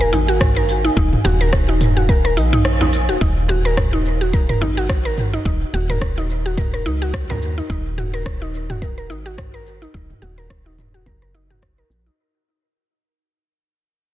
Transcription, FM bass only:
Already playing: D#1
0.13 G#1
0.97 D#1
1.25 D#1
2.37 A#1
3.09 D#1
3.21 D#1
4.61 G#1
5.45 D#1
5.73 D#1
6.86 C#2
7.42 D#2
7.70 D#1
9.10 G#1
9.94 D#1
10.22 D#1
11.06 F#1
11.90 A#1

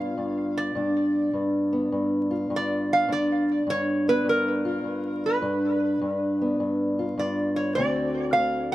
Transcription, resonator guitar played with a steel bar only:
Already playing: F5
0.58 D5
2.56 D5
2.93 F5
3.12 D5
3.70 C#5
4.09 B4
4.29 A#4
5.26 B4
7.19 D5
7.56 C#5
7.75 D5
8.33 F5

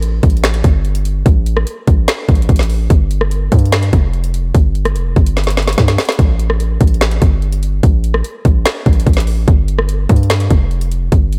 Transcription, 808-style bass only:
Already playing: A1
0.23 A1
0.64 G1
1.26 A1
1.88 A1
2.29 A1
2.49 A1
2.90 G1
3.52 G2
3.93 F1
4.55 G1
4.96 F1
5.16 G1
5.78 G2
6.19 A1
6.81 A1
7.22 G1
7.83 A1
8.45 A1
8.86 A1
9.07 A1
9.48 G1
10.09 G2
10.51 F1
11.12 G1

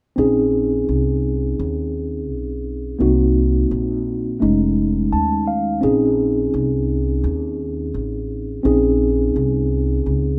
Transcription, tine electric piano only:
0.16 C4 C#4 D#4 G#4
2.99 A#3 C4 D#4 F#4
4.40 G#3 A3 C#4 D#4
5.13 A5
5.47 F5
5.81 C4 C#4 D#4 G#4
8.63 C4 C#4 D#4 G#4

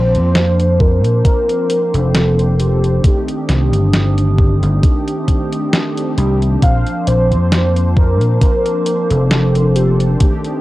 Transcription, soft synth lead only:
Already playing: C5
0.80 A#4
1.25 A#4
1.94 A4
2.60 G4
6.63 F5
7.07 C5
7.98 A#4
8.42 A#4
9.10 A4
9.76 G4

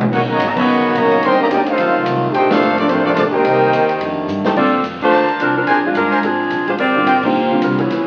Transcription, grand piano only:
4.56 D3 G3 C4 F4
6.96 D3 G3 C4 F4
7.24 D3 G3 C4 D#4
7.51 D3 G3 C4 F4

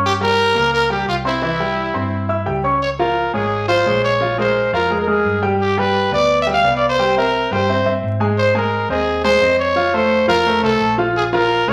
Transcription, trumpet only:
0.06 G4
0.23 A#4
0.74 A#4
0.92 G4
1.09 F4
1.27 E4
2.82 C#5
2.99 A#4
3.34 G#4
3.68 C5
4.05 C#5
4.40 C5
4.74 A#4
5.01 A#4
5.09 G#4
5.61 G4
5.79 B4
6.14 D5
6.42 E5
6.54 F5
6.77 D5
6.89 C5
7.18 A#4
7.52 C5
8.38 C5
8.57 A#4
8.91 G#4
9.24 C5
9.59 C#5
9.94 C5
10.29 A#4
10.64 A4
11.17 G#4
11.34 A#4

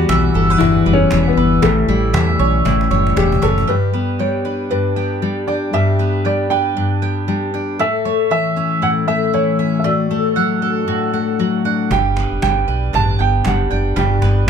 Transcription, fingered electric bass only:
0.09 B1
0.35 G1
0.60 G1
0.86 F#1
1.11 E1
1.36 G1
1.63 A1
1.88 A1
2.14 E2
2.40 B1
2.66 A1
2.91 F#1
3.17 E1
3.43 F#1
11.91 G1
12.32 F#1
12.43 G1
12.68 B1
12.94 A1
13.20 G1
13.45 F#1
13.71 F#1
13.97 G1
14.22 G1

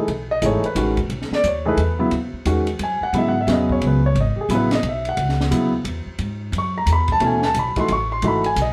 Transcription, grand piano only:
0.31 D#5
0.42 E3 A3 D#4 G#4 C#5
0.66 B4
0.76 D#3 G#3 C#4 F#4
1.35 D5
1.48 C#5
1.65 E3 A3 D#4 G#4 B4
1.99 C#3 F#3 B3 E4
2.46 D#3 G#3 C#4 F#4
2.83 G#5
3.03 F#5
3.14 C#3 F#3 B3 E4
3.18 E5
3.29 F#5
3.41 E5
3.47 C#3 F#3 B3 C#4
3.52 D#5
3.72 C#5
3.87 B4
4.06 C#5
4.21 D#5
4.41 G#4
4.50 C#3 F#3 B3 E4
4.55 B4
4.75 D#5
4.89 E5
5.09 F#5
5.51 C#3 F#3 B3 E4
6.58 C#6
6.78 A#5
6.93 B5
7.12 A5
7.20 B2 E3 A3 C#4
7.26 G#5
7.45 A5
7.59 B5
7.77 E3 A3 D#4 F#4 C6
7.92 C#6
8.12 C6
8.24 E3 A3 D#4 F#4
8.28 B5
8.46 G#5
8.62 D#5

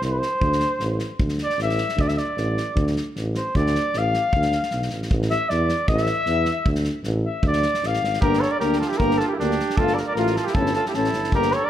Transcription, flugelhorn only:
0.04 C5
0.12 B4
0.19 C5
1.44 D5
1.63 E5
2.01 D5
2.08 E5
2.18 D5
3.36 C5
3.56 D5
3.98 F5
5.31 E5
5.49 D5
5.89 E5
7.26 E5
7.47 D5
7.87 F5
8.22 A#4
8.41 C#5
8.51 D5
8.60 A#4
8.79 A4
8.88 G4
8.97 A#4
9.18 A4
9.28 G4
9.36 G4
9.77 A4
9.94 D5
10.07 D5
10.15 A#4
10.36 A4
10.45 G4
10.54 A4
10.75 A4
10.88 G4
10.95 A4
11.35 A#4
11.54 C#5
11.64 D5

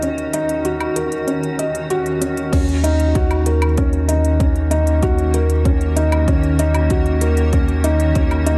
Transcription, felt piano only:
Already playing: C#4 D#4 F#4 A#4
0.03 C#4
0.34 D#4
0.65 F#4
0.96 A#4
1.27 C#4
1.59 D#5
1.90 F#4
2.21 C#4
2.52 C#4
2.84 D#4
3.15 F#4
3.46 A#4
3.78 C#4
4.08 D#4
4.40 C#4
4.71 D#4
5.03 F#4
5.34 A#4
5.65 C#4
5.96 D#4
6.28 C#4
6.59 D#4
6.90 F#4
7.21 A#4
7.53 C#4
7.84 D#4
8.16 C#4
8.46 D#4

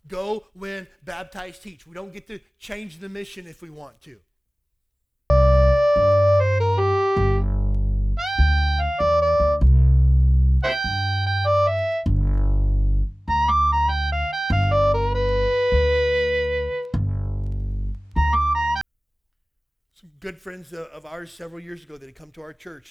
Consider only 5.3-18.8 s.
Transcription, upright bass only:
Already playing: C2
5.96 G2
7.16 G1
8.38 D2
9.00 E2
9.40 D2
9.61 C2
10.84 G2
12.06 G1
13.28 D2
14.50 G1
15.72 D2
16.94 G1
18.16 D2

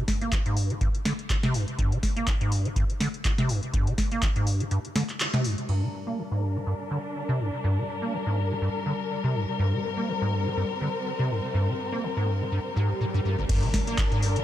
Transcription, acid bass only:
0.21 A#3
0.32 C3
0.46 G#2
0.57 G2
0.70 G3
0.81 G2
1.06 D3
1.43 C3
1.54 G2
1.79 G2
1.92 D3
2.17 A#3
2.27 C3
2.41 G#2
2.52 G2
2.65 G3
2.76 G2
3.01 D3
3.38 C3
3.49 G2
3.74 G2
3.87 D3
4.12 A#3
4.22 C3
4.36 G#2
4.47 G2
4.60 G3
4.71 G2
4.96 D3
5.34 C3
5.45 G2
5.69 G2
5.83 D3
6.07 A#3
6.18 C3
6.31 G#2
6.42 G2
6.56 G3
6.67 G2
6.91 D3
7.29 C3
7.40 G2
7.64 G2
7.78 D3
8.02 A#3
8.13 C3
8.26 G#2
8.37 G2
8.51 G3
8.62 G2
8.86 D3
9.24 C3
9.35 G2
9.59 G2
9.73 D3
9.97 A#3
10.08 C3
10.21 G#2
10.32 G2
10.46 G3
10.57 G2
10.81 D3
11.19 C3
11.30 G2
11.54 G2
11.68 D3
11.92 A#3
12.03 C3
12.17 G#2
12.27 G2
12.41 G3
12.52 G2
12.76 G#2
12.90 G2
13.01 A#2
13.14 G2
13.25 G2
13.39 G1
13.49 G2
13.63 D3
13.87 A#3
13.98 C3
14.12 G#2
14.23 G2
14.36 G3

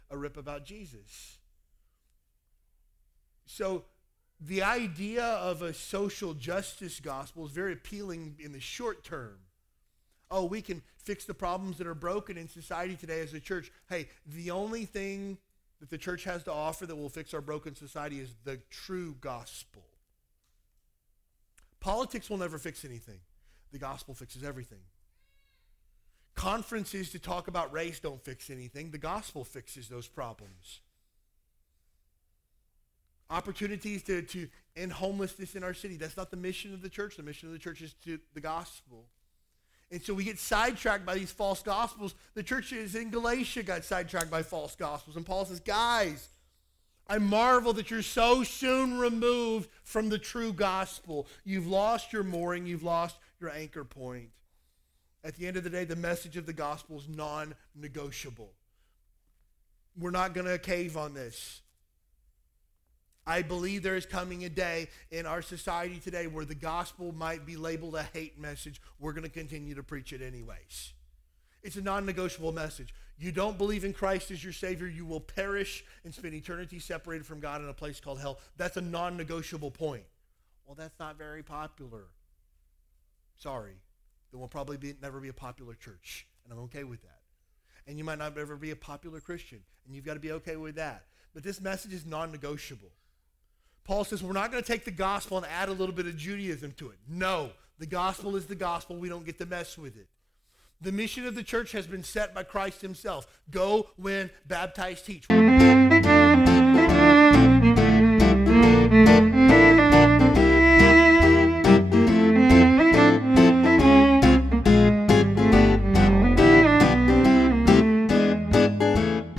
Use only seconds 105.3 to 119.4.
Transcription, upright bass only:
Already playing: F2
105.57 G2
106.01 F2
106.45 E2
106.87 D2
107.31 A#1
107.74 A1
108.18 C2
108.60 A#1
109.03 F1
109.47 A1
109.90 A#1
110.34 C2
110.77 D2
111.19 E2
111.64 F#2
112.07 F2
112.50 E2
112.77 muted upright bass stroke
112.92 A2
113.34 F2
113.78 C#2
114.22 C2
114.66 A#1
114.93 muted upright bass stroke
115.08 G#1
115.52 G1
115.94 F1
116.38 A1
116.81 B1
117.23 C2
117.65 D2
118.09 E2
118.51 G#2
118.94 E2

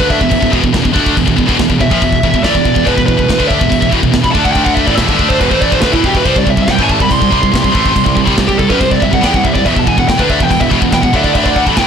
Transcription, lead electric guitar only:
0.10 E5
1.81 E5
2.44 D5
2.86 B4
3.06 B4
3.48 E5
4.24 B5
4.31 A5
4.44 F#5
4.52 G5
4.64 F#5
4.74 E5
4.86 D5
4.95 E5
5.29 C5
5.41 B4
5.51 C5
5.61 D5
5.71 C5
5.81 B4
5.92 E4
6.05 G4
6.16 B4
6.26 C5
6.38 D5
6.50 E5
6.62 F#5
6.71 G5
6.83 G#5
6.92 A5
7.02 B5
7.13 C6
8.48 G4
8.58 A4
8.70 B4
8.80 C5
8.91 D5
9.03 E5
9.13 F#5
9.25 G5
9.36 F#5
9.44 E5
9.54 D5
9.66 E5
9.79 A5
9.89 G#5
9.99 F#5
10.08 G5
10.20 B4
10.30 E5
10.43 G5
10.51 G5
10.61 E5
10.94 G5
11.02 F#5
11.16 E5
11.23 D5
11.34 E5
11.44 D5
11.56 F#5
11.67 A5
11.79 G5

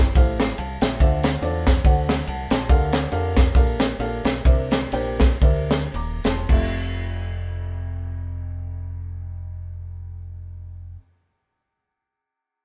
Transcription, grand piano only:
0.16 E4 G4 A4 C5 F5
0.58 F5 A5
0.82 E5 G5
1.00 D3 D4 F4 A4 C5 E5
1.42 D4 F4 A4 C5 D5
1.85 D3 D4 F#4 A4 C5 F#5
2.28 F#5 A5
2.51 A5 C6
2.69 D3 D4 G4 A4 A#4 F5
3.12 D4 G4 A4 A#4 F5
3.55 D4 G4 A4 A#4 F5
4.00 D4 G4 A4 A#4 F5
4.45 C3 D4 G4 A#4 C5 E5
4.93 D4 G4 A#4 C5 G5
5.42 D4 G4 A#4 C5 E5
5.95 A#5 D6
6.26 A5 C6
6.48 F2 A3 F4 G4
6.52 E5

